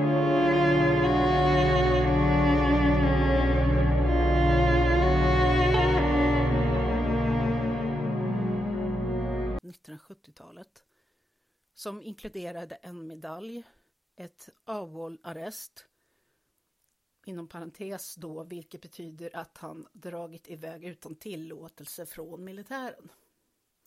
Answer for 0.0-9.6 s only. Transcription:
Already playing: analog synth pad D3 C#5, synth drone F#3 G#4, clean electric guitar E5
0.02 sub bass B1, cello F4
0.60 analog synth pad B2
1.03 cello F#4
2.04 cello D4
3.04 cello C#4
4.06 cello F4
5.02 cello F#4
5.74 clean electric guitar A#4
5.99 cello D4
6.51 cello A#3
8.01 sub bass G#1, analog synth pad F#3, cello G#3
9.02 cello A#3
9.12 analog synth pad D#5
9.52 cello C#4, analog synth pad D#4

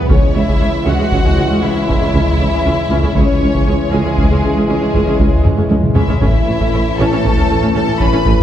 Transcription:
0.09 cello section C#2, tuba C#2, double bass section C#2, trombone section E3 G#3, viola section G#3 C#4, french horn section C#4 E4, violin section C#4 C#5, taiko
0.34 double bass section C#2, tuba C#2, cello section C#2, viola section G#3 C#4, violin section E4 E5
0.47 cello section C#2, viola section G#3 C#4, taiko
0.60 double bass section C#2, tuba C#2, cello section C#2, viola section G#3 C#4
0.86 double bass section C#2, tuba C#2, cello section C#2, viola section G#3 C#4, violin section F#4 F#5
0.99 cello section C#2, viola section G#3 C#4
1.12 tuba C#2, double bass section C#2, cello section C#2, viola section G#3 C#4, taiko
1.25 cello section C#2, viola section G#3 C#4, taiko low
1.37 tuba C#2, double bass section C#2, cello section C#2, viola section G#3 C#4
1.50 cello section C#2, viola section G#3 C#4
1.61 tuba C#2, double bass section C#2, cello section C#2, viola section G#3 C#4, violin section E4 E5
1.75 cello section C#2, viola section G#3 C#4
1.88 tuba C#2, cello section C#2, double bass section C#2, viola section G#3 C#4, taiko
2.02 cello section C#2, viola section G#3 C#4
2.14 tuba C#2, cello section C#2, double bass section C#2, viola section G#3 C#4, taiko
2.27 taiko low
2.39 tuba C#2, cello section C#2, double bass section C#2, viola section G#3 C#4
2.51 cello section C#2, viola section G#3 C#4
2.65 tuba C#2, cello section C#2, double bass section C#2, viola section G#3 C#4, taiko low
2.90 cello section C#2, tuba C#2, double bass section C#2, viola section G#3 C#4
3.04 cello section C#2, viola section G#3 C#4, taiko low
3.16 tuba C#2, cello section C#2, double bass section C#2, trombone section E3 G#3, viola section G#3 C#4, violin section C#4 C#5, french horn section C#4 E4, taiko
3.42 cello section C#2, tuba C#2, double bass section C#2, viola section G#3 C#4
3.55 cello section C#2, viola section G#3 C#4, taiko
3.66 cello section C#2, tuba C#2, double bass section C#2, viola section G#3 C#4
3.92 cello section C#2, tuba C#2, double bass section C#2, violin section G#3 G#4, viola section G#3 C#4
4.05 cello section C#2, viola section G#3 C#4
4.18 tuba C#2, cello section C#2, double bass section C#2, viola section G#3 C#4, taiko
4.31 cello section C#2, viola section G#3 C#4, taiko low
4.44 cello section C#2, tuba C#2, double bass section C#2, viola section G#3 C#4
4.56 cello section C#2, viola section G#3 C#4
4.68 tuba C#2, cello section C#2, double bass section C#2, violin section G#3 G#4, viola section G#3 C#4
4.82 cello section C#2, viola section G#3 C#4
4.94 cello section C#2, tuba C#2, double bass section C#2, viola section G#3 C#4, taiko
5.07 cello section C#2, viola section G#3 C#4
5.19 cello section C#2, double bass section C#2, tuba C#2, viola section G#3 C#4, taiko
5.33 taiko low
5.44 cello section C#2, tuba C#2, double bass section C#2, viola section G#3 C#4, taiko low-mid
5.58 cello section C#2, viola section G#3 C#4, taiko low-mid
5.69 tuba C#2, cello section C#2, double bass section C#2, viola section G#3 C#4, taiko high
5.84 taiko mid
5.94 tuba C#2, cello section C#2, double bass section C#2, viola section G#3 C#4, violin section E4 E5, taiko low-mid
6.08 cello section C#2, viola section G#3 C#4, taiko low
6.21 tuba A1, double bass section A1, cello section A2, trombone section E3 A3, viola section A3 C#4, french horn section C#4 E4, violin section E4 E5, taiko
6.47 tuba A1, double bass section A1, cello section A2, viola section A3 C#4
6.60 cello section A2, viola section A3 C#4, taiko
6.73 tuba A1, double bass section A1, cello section A2, viola section A3 C#4
6.98 tuba A1, double bass section A1, cello section A2, viola section A3 C#4, violin section A4 A5
7.13 cello section A2, viola section A3 C#4
7.24 tuba A1, double bass section A1, cello section A2, viola section A3 C#4, taiko
7.37 cello section A2, viola section A3 C#4, taiko low
7.50 tuba A1, double bass section A1, cello section A2, viola section A3 C#4
7.62 cello section A2, viola section A3 C#4
7.73 tuba A1, double bass section A1, cello section A2, viola section A3 C#4, violin section A4 A5
7.88 cello section A2, viola section A3 C#4
8.00 tuba A1, double bass section A1, cello section A2, viola section A3 C#4, violin section B4 B5, taiko
8.13 cello section A2, viola section A3 C#4
8.25 tuba A1, double bass section A1, cello section A2, viola section A3 C#4, taiko
8.39 taiko low

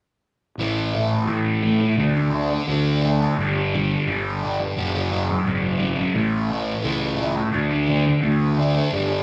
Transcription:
0.58 fingered electric bass A1, distorted electric guitar A2 E3 A3
0.94 distorted electric guitar A2 E3 A3
1.28 fingered electric bass A2, distorted electric guitar A2 E3 A3
1.62 distorted electric guitar A2 E3 A3
1.80 muted distorted electric guitar stroke
1.97 fingered electric bass D2, distorted electric guitar D3 A3 D4
2.16 distorted electric guitar A3 D4
2.31 distorted electric guitar D3 A3 D4
2.51 muted distorted electric guitar stroke
2.67 fingered electric bass D2, distorted electric guitar D3 A3 D4
3.02 distorted electric guitar D3 A3 D4
3.21 distorted electric guitar A3 D4
3.37 fingered electric bass G1, distorted electric guitar G2 D3 G3
3.73 distorted electric guitar G2 D3 G3
4.07 fingered electric bass G1, distorted electric guitar G2 D3 G3
4.42 distorted electric guitar G2 D3 G3
4.59 muted distorted electric guitar stroke
4.76 fingered electric bass F#1, distorted electric guitar F#2 C#3 F#3
4.94 distorted electric guitar C#3 F#3
5.11 distorted electric guitar F#2 C#3 F#3
5.29 muted distorted electric guitar stroke
5.45 fingered electric bass G#1, distorted electric guitar F#2 C#3 F#3
5.79 distorted electric guitar F#2 C#3 F#3
5.97 distorted electric guitar C#3 F#3
6.14 fingered electric bass A1, distorted electric guitar A2 E3 A3
6.50 distorted electric guitar A2 E3 A3
6.83 fingered electric bass C#2, distorted electric guitar A2 E3 A3
7.19 distorted electric guitar A2 E3 A3
7.36 muted distorted electric guitar stroke
7.52 fingered electric bass D2, distorted electric guitar D3 A3 D4
7.71 distorted electric guitar A3 D4
7.88 distorted electric guitar D3 A3 D4
8.07 muted distorted electric guitar stroke
8.22 fingered electric bass D2, distorted electric guitar D3 A3 D4
8.57 distorted electric guitar D3 A3 D4
8.74 distorted electric guitar A3 D4
8.91 fingered electric bass G1, distorted electric guitar G2 D3 G3

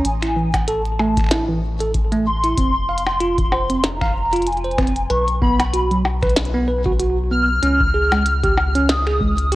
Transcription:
0.05 analog synth bass A1, soft synth lead G#5, closed hi-hat
0.22 tine electric piano E4, finger snap, closed hi-hat
0.36 tine electric piano E3
0.54 finger snap, kick, closed hi-hat, percussion blips
0.68 tine electric piano A4, soft synth lead A5, closed hi-hat
0.86 closed hi-hat
1.00 tine electric piano A3, percussion blips
1.17 finger snap, kick, closed hi-hat
1.20 finger snap
1.24 finger snap
1.26 finger snap
1.29 tine electric piano E4, finger snap, snare, closed hi-hat
1.49 tine electric piano E3
1.80 tine electric piano A4, closed hi-hat
1.94 kick, closed hi-hat
2.12 tine electric piano A3, closed hi-hat
2.26 soft synth lead C6
2.44 tine electric piano E4, closed hi-hat
2.57 analog synth bass F1, tine electric piano C4, kick, closed hi-hat
2.89 tine electric piano F5
2.98 closed hi-hat
3.07 finger snap, percussion blips
3.21 tine electric piano F4, closed hi-hat
3.38 kick, closed hi-hat
3.52 tine electric piano C5, percussion blips
3.70 tine electric piano C4, closed hi-hat
3.84 soft synth lead A#5, snare, closed hi-hat
4.01 tine electric piano F5, finger snap, kick
4.33 tine electric piano F4, closed hi-hat
4.36 closed hi-hat
4.42 closed hi-hat
4.47 soft synth lead G#5, closed hi-hat
4.53 closed hi-hat
4.57 closed hi-hat
4.65 tine electric piano C5, closed hi-hat
4.72 closed hi-hat
4.78 tine electric piano C4, finger snap, kick, closed hi-hat, percussion blips
4.87 closed hi-hat
4.96 closed hi-hat
5.10 analog synth bass B1, tine electric piano B4, soft synth lead C#6, closed hi-hat
5.28 closed hi-hat
5.42 tine electric piano B3, soft synth lead B5, kick
5.59 finger snap, closed hi-hat, percussion blips
5.73 tine electric piano F#4, closed hi-hat
5.91 tine electric piano F#3, closed hi-hat
6.05 percussion blips
6.22 tine electric piano B4, finger snap, kick, closed hi-hat
6.29 closed hi-hat
6.36 snare, closed hi-hat
6.45 closed hi-hat
6.54 tine electric piano B3
6.68 tine electric piano B4
6.86 tine electric piano F#4, kick
7.00 tine electric piano F#4, closed hi-hat
7.31 tine electric piano B3, soft synth lead F6
7.63 analog synth bass C#2, tine electric piano C#4, closed hi-hat
7.80 kick
7.94 tine electric piano G#4
8.12 tine electric piano G#3, finger snap, closed hi-hat, percussion blips
8.26 closed hi-hat
8.44 tine electric piano G4, kick, closed hi-hat
8.57 percussion blips
8.75 tine electric piano C#4, closed hi-hat
8.89 soft synth lead D#6, snare, closed hi-hat
9.07 tine electric piano G#4, finger snap
9.21 tine electric piano G#3, kick
9.38 closed hi-hat

